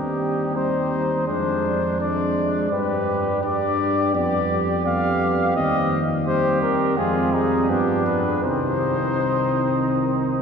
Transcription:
Already playing: D#2 G3 C4 D#4 G4
0.55 G3 C4 D#4 C5
1.28 F2 G#3 D4 C5
2.00 G#3 D4 D5
2.72 G2 G3 D4 G4 B4
3.43 G3 D4 G4 D5
4.14 F2 G3 B3 G4 D5
4.84 G3 B3 G4 F5
5.56 D#2 G3 C4 G4 D#5
6.26 G3 C4 G4 C5
6.62 A#4
6.97 F2 G#3 C4 F4 G#4
7.33 G3 D#4 G#4
7.70 G2 F3 B3 D4 G4
8.06 B4
8.44 C2 D#3 C4 D#4 C5

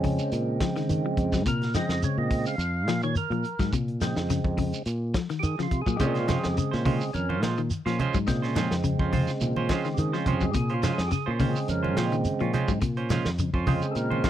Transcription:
Already playing: F2 C#3 G#3 C4 C#4
0.04 C#3, kick, open hi-hat, shekere
0.19 closed hi-hat, shekere
0.32 A#2, closed hi-hat, shekere
0.60 F3, kick, snare, closed hi-hat
0.76 D#3, snare, closed hi-hat, shekere
0.89 D#3, closed hi-hat, shekere
1.06 F3
1.17 F2, kick, closed hi-hat, shekere
1.32 F#3, kick, snare, shekere
1.46 A#2 C3 A#4, kick, closed hi-hat, shekere
1.62 snare, closed hi-hat
1.74 C#3 F3 G#3 C4 D#5, snare, closed hi-hat, shekere
1.89 F2, snare, shekere
2.02 C#3 C#5, closed hi-hat, shekere
2.18 A#2 D#5
2.31 kick, open hi-hat, shekere
2.46 F5, shekere
2.58 F2, closed hi-hat, shekere
2.87 A#2 F3, snare, closed hi-hat
3.02 D#3 C#5, closed hi-hat, shekere
3.15 A#4, muted fingered electric bass stroke, closed hi-hat, shekere
3.30 A#2 F3, closed hi-hat
3.44 closed hi-hat, shekere
3.59 G#2 F#3, kick, snare, closed hi-hat, shekere
3.73 A#2 C3, kick, closed hi-hat, shekere
3.88 closed hi-hat
4.01 C#3 F3 G#3 C4, snare, closed hi-hat, shekere
4.16 F2, snare, shekere
4.30 C#3, snare, closed hi-hat, shekere
4.44 F2, kick
4.58 C#3, kick, open hi-hat, shekere
4.73 closed hi-hat, shekere
4.86 A#2, closed hi-hat, shekere
5.14 F3, kick, snare, closed hi-hat
5.29 D#3, snare, closed hi-hat, shekere
5.39 G4 G#4, closed hi-hat
5.43 D#3, shekere
5.58 C#3 F3, snare
5.63 F4
5.71 C3, kick, closed hi-hat, shekere
5.81 G#4
5.86 A#2 F#3, kick, shekere
5.96 A#2 C#3 G#3 G4, kick, closed hi-hat
6.00 C3 C4 C#4 F4 G#4 C5, shekere
6.14 C#4 F4 C5, snare, closed hi-hat
6.20 F4
6.27 F3 G#3 C#4 F4 C5, snare, closed hi-hat, high conga, low conga, shekere
6.39 G#4
6.43 F2, snare, high conga, shekere
6.53 G4
6.57 C#3 G#4, closed hi-hat, shekere
6.71 A#2 C#4 C5, muted clean electric guitar stroke, snare
6.78 F4
6.85 C#3 G#3 C4 C#4 F4 C5, kick, open hi-hat, high conga, low conga, shekere
6.96 G#4
7.01 shekere
7.13 F2 C#4 A#4, closed hi-hat, high conga, shekere
7.29 C#4 F4 C5, high conga
7.42 A#2 F3 G#3 F4 C5, muted clean electric guitar stroke, snare, closed hi-hat, high conga
7.57 D#3, closed hi-hat, shekere
7.70 muted fingered electric bass stroke, closed hi-hat, shekere
7.86 A#2 F3 C#4 F4 C5, snare, closed hi-hat
7.99 G#3 C#4 F4 C5, closed hi-hat, high conga, low conga, shekere
8.14 G#2 F#3, kick, closed hi-hat, shekere
8.27 A#2 C3 C#3 G#3 C4, kick, snare, closed hi-hat, shekere
8.42 C#4 F4 C5, snare, closed hi-hat
8.56 F3 G#3 C#4 F4 C5, snare, closed hi-hat, high conga, shekere
8.71 F2, snare, shekere
8.84 C#3, closed hi-hat, shekere
8.99 F2 C#4 F4 C5, kick
9.12 C#3 G#3 F4 C5, muted clean electric guitar stroke, kick, open hi-hat, high conga, low conga, shekere
9.27 snare, closed hi-hat, shekere
9.41 A#2, closed hi-hat, high conga, low conga, shekere
9.56 C#4 F4 C5, high conga
9.69 F3 G#3 C#4 F4 C5, kick, snare, closed hi-hat, high conga
9.84 D#3, snare, closed hi-hat, shekere
9.94 G4, closed hi-hat, shekere
9.98 D#3 G#4
10.13 F3 C#4 F4 C5, snare
10.18 F4
10.26 F2 G#3 C#4 F4 C5, kick, closed hi-hat, high conga, low conga, shekere
10.37 G#4, shekere
10.41 F#3, kick
10.51 A#2 C3 G4, kick, closed hi-hat, shekere
10.56 G#4
10.69 C#4 F4 C5, closed hi-hat
10.74 F4
10.83 F3 G#3 C#4 F4 C5, snare, closed hi-hat, high conga, low conga, shekere
10.93 G#4
10.98 F2, snare, shekere
11.08 G4, snare, closed hi-hat
11.12 C#3 G#4, shekere
11.26 A#2 C#4 F4 C5
11.31 F4
11.39 C#3 G#3 C4 C#4 F4 C5, muted clean electric guitar stroke, kick, open hi-hat, high conga, low conga, shekere
11.50 G#4
11.56 shekere
11.68 F2 C#4 A#4, closed hi-hat, high conga, shekere
11.83 C#4 F4 C5, high conga
11.97 A#2 F3 G#3 C#4 F4 C5, snare, closed hi-hat, high conga
12.12 D#3, closed hi-hat, shekere
12.25 muted fingered electric bass stroke, closed hi-hat, shekere
12.40 A#2 F3 C#4 F4, closed hi-hat
12.53 C#3 G#3 C4 C#4 F4 C5, closed hi-hat, low conga, shekere
12.68 G#2 F#3, kick, closed hi-hat, shekere
12.81 A#2 C3, kick, closed hi-hat, shekere
12.97 C#4 F4 C5, closed hi-hat
13.10 F3 G#3 C#4 F4 C5, snare, closed hi-hat, high conga, low conga, shekere
13.25 F2, snare, high conga, shekere
13.38 C#3, closed hi-hat, shekere
13.53 F2 C#4 F4 C5, kick
13.66 C#3 G#3 C4 C#4 F4 C5, kick, open hi-hat, high conga, low conga, shekere
13.82 G#4, closed hi-hat, shekere
13.91 A4
13.95 A#2 A#4, closed hi-hat, shekere
14.10 C#4 F4 C5, high conga
14.24 F3 G#3 C#4 F4 C5, kick, snare, closed hi-hat, high conga

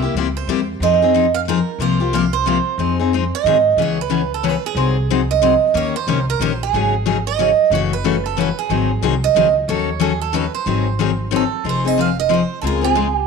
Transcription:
Already playing: E5
0.02 A#3 E4 G4
0.14 C#2 C3 G3 A#3 E4 G4
0.37 C5
0.47 E2 C3 G3 A#3 E4 G4
0.80 F2 F3 C4 D#4 G#4 D#5
1.02 C4 D#4 G#4
1.14 F3 C4 D#4 G#4
1.34 F5
1.48 F3 C4 D#4 G#4 A#4
1.79 C2 C3 F3 A#3 F4 G4 C5
2.00 A#3 F4 G4
2.13 C3 F3 A#3 F4 G4 F5
2.33 C5
2.46 C3 F3 A#3 F4 G4
2.78 F2 F3 C4 D#4 G#4
2.99 C4 D#4 G#4
3.13 F3 C4 D#4 G#4
3.35 D#5
3.44 G#2 D#3 F#3 C4 D#4 G#4
3.76 C#2 C#3 E3 B3 C#4 G#4
3.82 C#5
4.01 B4
4.10 C#3 E3 B3 C#4 G#4
4.34 A4
4.43 C#3 E3 B3 C#4 G#4
4.48 B4
4.66 G#4
4.75 C2 C3 F#3 C4 D#4 G#4 C5
5.10 C3 F#3 C4 D#4 G#4 C5
5.31 D#5
5.42 C3 F#3 C4 D#4 G#4 C5
5.74 D#2 D#3 A#3 C#4 G4 A#4 C#5
5.96 C5
6.07 C2 D#3 A#3 C#4 G4 A#4
6.30 A#4
6.39 A#1 D#3 A#3 C#4 G4 A#4 C5
6.63 G#4
6.73 G#1 C#3 F#3 C#4 D#4 G#4
7.06 C#3 F#3 C#4 D#4 G#4
7.27 D#5
7.39 C#3 F#3 C#4 D#4 G#4
7.70 F#1 C#3 E3 A3 C#4 F#4
7.75 C#5
7.93 B4
8.04 C#3 E3 A3 C#4 F#4
8.26 A4
8.37 C#3 E3 A3 C#4 F#4 B4
8.59 G#4
8.70 G#1 D#3 F#3 C4 D#4 G#4
9.02 C2 D#3 F#3 C4 D#4 G#4
9.24 D#5
9.35 C#2 D#3 F#3 C4 D#4 G#4
9.68 D#2 D#3 F#3 C#4 D#4 A4 C#5
10.00 D#3 F#3 C#4 D#4 G#4 A4
10.21 A4
10.33 D#3 F#3 C#4 D#4 A4 B4
10.54 C5
10.66 G#1 D#3 F#3 C4 D#4 G#4
10.99 D#3 F#3 C4 D#4 G#4
11.31 D#3 F#3 C4 D#4 G#4
11.36 A4
11.64 F1 F3 C4 D#4 G#4
11.69 C5
11.85 C4 D#4 G#4 D#5
11.98 F3 C4 D#4 G#4 F5
12.20 D#5
12.29 F3 C4 D#4 G#4
12.34 C5
12.62 C#2 C#3 G#3 C4 F4 G#4 A4
12.67 A#4
12.81 C4 F4 G#4
12.95 C#3 G#3 C4 F4 G#4
13.15 G4

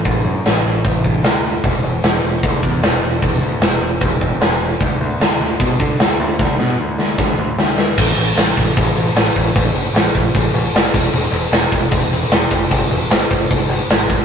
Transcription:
0.05 A1, kick, crash
0.25 F#2
0.45 A1, snare, crash
0.65 A1
0.85 A1, kick, crash
1.04 A1, kick
1.23 D2, snare, crash
1.64 E1, kick, crash
1.83 E1
2.03 E1, snare, crash
2.22 E1
2.43 D2, kick, crash
2.63 E2, kick
2.82 E1, snare, crash
3.02 E1
3.22 E1, kick, crash
3.41 D2
3.61 E1, snare, crash
3.80 E1
4.01 E1, kick, crash
4.21 E1, kick
4.40 E1, snare, crash
4.80 D2, kick, crash
5.01 D2
5.20 D2, snare, crash
5.40 D2
5.60 B2, kick, crash
5.80 D3, kick
5.99 D2, snare, crash
6.19 D2
6.39 D2, kick, snare
6.59 B2, snare
6.80 D2
6.98 D2, snare
7.18 D2, kick, snare
7.39 D2
7.58 D2, snare
7.78 snare
7.98 A1, kick, crash
8.17 A1, crash
8.37 A1, snare, crash
8.57 A1, kick, crash
8.77 A1, kick, crash
8.95 A1, crash
9.15 A1, snare, crash
9.36 A1, kick, crash
9.56 A1, kick, crash
9.73 F#1, crash
9.94 A1, snare, crash
10.15 A1, kick, crash
10.35 A1, kick, crash
10.54 A1, crash
10.74 F#1, snare, crash
10.94 E1, kick, crash
11.12 E1, crash
11.31 E1, crash
11.50 E1, snare, crash
11.71 E1, kick, crash
11.91 E1, kick, crash
12.09 E1, crash
12.30 E1, snare, crash
12.51 F#1, kick, crash
12.71 G1, kick, crash
12.90 E1, crash
13.10 G1, snare, crash
13.31 G1, kick, crash
13.51 G1, kick, crash
13.69 G1, crash
13.90 G#1, snare, crash
14.10 kick, crash

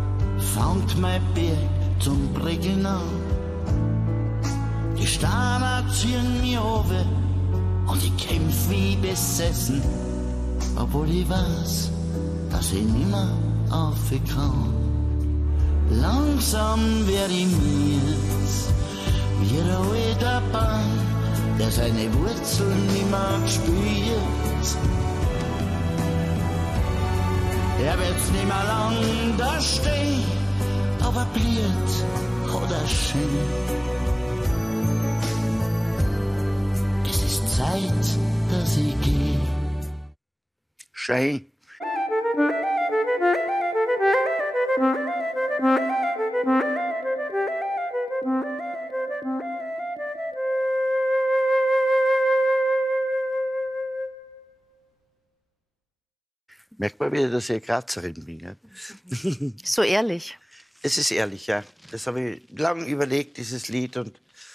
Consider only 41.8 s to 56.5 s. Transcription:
41.83 A5
41.96 G5
42.10 A4
42.23 A#4
42.36 D4
42.50 E5
42.63 G5
42.78 F5
42.91 A4
43.06 B4
43.19 F4
43.35 E5
43.49 G5
43.61 F5
43.74 A4
43.87 B4
43.98 G4
44.14 C5
44.26 E5
44.40 D5
44.53 B4
44.67 C5
44.79 C4
44.95 D5
45.07 F5
45.21 E5
45.35 C5
45.49 D5
45.61 C4
45.77 E5
45.90 G5
46.03 F5
46.18 A4
46.32 B4
46.45 C4
46.61 D5
46.76 F5
46.91 E5
47.04 C5
47.17 D5
47.31 G4
47.48 E5
47.62 G5
47.78 F5
47.92 B4
48.09 C5
48.24 C4
48.43 D5
48.60 F5
48.75 E5
48.91 C5
49.09 D5
49.24 C4
49.41 F5
49.60 E5
49.79 F5
49.98 D5
50.16 E5
50.34 C5

